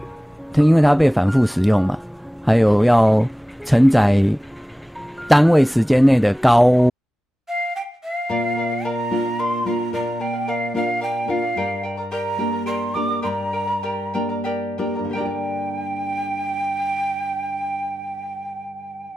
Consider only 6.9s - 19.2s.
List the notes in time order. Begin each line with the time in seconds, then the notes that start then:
7.48 F5
7.76 G5
8.03 F5
8.29 A#2 A#4 D5 F5
8.57 A#4 D5 F5
8.71 D5 F5
8.85 A#4 D5 F5 A#5
9.11 A#3 D4 F4 A#4 D5 F5
9.25 D5 F5
9.39 A#4 D5 F5 C6
9.65 A#3 D4 F4 A#4 D5 F5 A#5
9.79 D5 F5
9.93 A#2 A#4 D5 F5 A#5
10.20 A#4 D5 F5 G5
10.33 D5 F5
10.48 A#4 D5 F5
10.74 A#3 D4 F4 A#4 D5 F5
10.89 D5 F5
11.01 A#4 D5 F5 G5
11.28 A#3 D4 F4 A#4 D5 F5
11.42 D5 F5
11.56 G2 G4 A#4 D5 G5 A#5
11.83 A#4 D5 G5 A#5
11.97 A#4 D5 A#5
12.11 G4 A#4 D5 G5 A#5
12.38 A#3 D4 G4 A#4 D5 G5 A#5
12.51 A#4 D5 A#5
12.66 G4 A#4 D5 G5 A#5 C6
12.94 A#3 D4 G4 A#4 D5 G5 A#5 D6
13.09 A#4 D5 A#5
13.22 G2 G4 A#4 D5 G5 A#5 C6
13.27 A#5
13.53 A#4 D5 G5 A#5
13.67 A#4 D5 A#5
13.83 G4 A#4 D5 G5 A#5
14.14 A#3 D4 G4 A#4 D5 G5 A#5
14.29 A#4 D5 A#5
14.44 G4 A#4 D5 G5 A#5
14.78 A#3 D4 G4 A#4 D5 G5 A#5
14.95 G2 A#4 D5 A#5
15.04 D3
15.10 A#3 G4 G5
15.14 D4 A#4 D5 G5
15.18 G4 A#5
15.25 D5